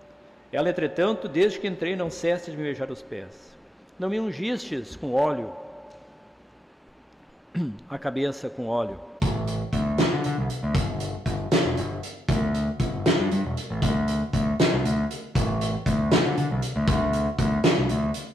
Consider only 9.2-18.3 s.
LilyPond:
<<
  \new Staff \with { instrumentName = "Picked electric bass" } { \clef bass \time 6/8 \key d \mixolydian \tempo 4. = 78 a,,4 d,8. d16 d16 c,16 r16 d,16 | g,,4 g,,8 r16 e,,16 g,,8 r8 | d,4 g,,8. g,16 g,16 e,,16 r16 a,,16 | d,4 d,8 r16 c,16 d,8 r8 |
a,,4 d,8. d16 d16 c,16 r16 d,16 | d,4 d,8 r16 c,16 d,8 r8 | }
  \new DrumStaff \with { instrumentName = "Drums" } \drummode { \time 6/8 <hh bd>8 hh8 <hh bd>8 <hh sn>8 hh8 hh8 | <hh bd>8 hh8 <hh bd>8 <hh sn>8 hh8 hh8 | <hh bd>8 hh8 <hh bd>8 <hh sn>8 hh8 hh8 | <hh bd>8 hh8 <hh bd>8 <hh sn>8 hh8 hh8 |
<hh bd>8 hh8 <hh bd>8 <hh sn>8 hh8 hh8 | <hh bd>8 hh8 <hh bd>8 <hh sn>8 hh8 hh8 | }
>>